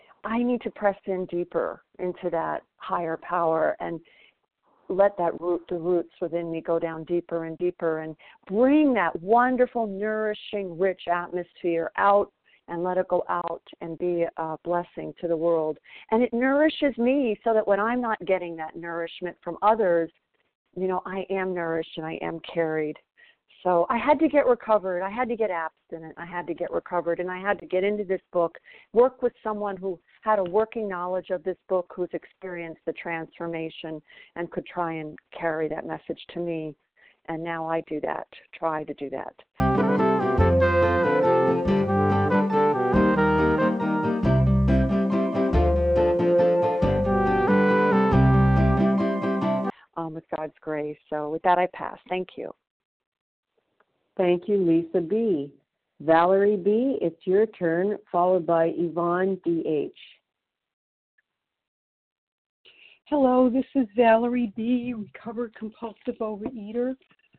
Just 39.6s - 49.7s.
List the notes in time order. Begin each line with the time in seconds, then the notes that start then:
Already playing: C3 G3 G4 C6
39.74 D3 G3 C4 E4 G4 B4
39.80 C3 A4
39.87 D3 B4
39.94 C3 G3 C4 E4 G4 A4 C6
40.18 B2 G3 C4 E4 G4
40.38 F2 C3 F3 C4 F4 A4
40.61 F3 C5
40.81 F3 C4 F4 A4
41.03 D3 F3 C4 F4 A4 B4
41.22 C3 F3 C4 F4 A4 A5
41.45 F3 C4 F4 A4
41.65 G2 D3 G3 D4 G4 A4
41.88 D3 G3 G4
42.09 G3 D4 G4 A4
42.30 D3 G3 D4 G4 B4
42.34 A4
42.50 D3 G3 D4 G4 A4 A5
42.54 A4
42.72 B2 G3 G4
42.92 D#2 D#3 G3 A#3 D#4 G4 C5
43.15 D#3 G3 A#4
43.38 G3 A#3 D#4 G4
43.58 D#3 G3 A#3 D#4 C5
43.62 G4
43.79 D#3 G3 A#3 D#4 G4 A#4 A#5
44.03 G3 A#3 D#4 G4
44.22 C2 C3 G3 C4 E4 G4
44.46 G3
44.68 G3 C4 E4 G4
44.89 G3 C4 E4 G4
45.10 G3 C4 E4 G4 C6
45.32 G3 C4 E4 G4
45.53 D2 D3 F3 D4 F4 A4
45.76 F3
45.96 F3 D4 F4 A4
46.19 F3 D4 F4 A4
46.38 F3 D4 F4 A4 A5
46.62 F3 D4 F4 A4
46.82 G1 G2 D3 G3 B3 D4 G4
47.05 B2 G3 G4
47.25 G3 B3 D4 G4
47.48 D3 G3 B3 D4 G4 B4
47.68 G3 B3 D4 G4 B5
47.91 C3 G3 B3 D4 G4 A4
48.11 C2 C3 G3 C4 E4 G4
48.34 G3
48.55 G3 C4 E4 G4
48.77 G3 C4 E4 G4
48.98 G3 C4 E4 G4 C6
49.21 G3 C4 E4 G4
49.41 C3 G3 D4 E4 G4
49.64 B3 D4 G4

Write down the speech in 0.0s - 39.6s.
I need to press in deeper into that higher power and let that root the roots within me go down deeper and deeper and bring that wonderful nourishing rich atmosphere out and let it go out and be a blessing to the world. And it nourishes me so that when I'm not getting that nourishment from others, you know, I am nourished and I am carried. So I had to get recovered. I had to get abstinent. I had to get recovered. And I had to get into this book, work with someone who had a working knowledge of this book, who's experienced the transformation and could try and carry that message to me. And now I do that, try to do that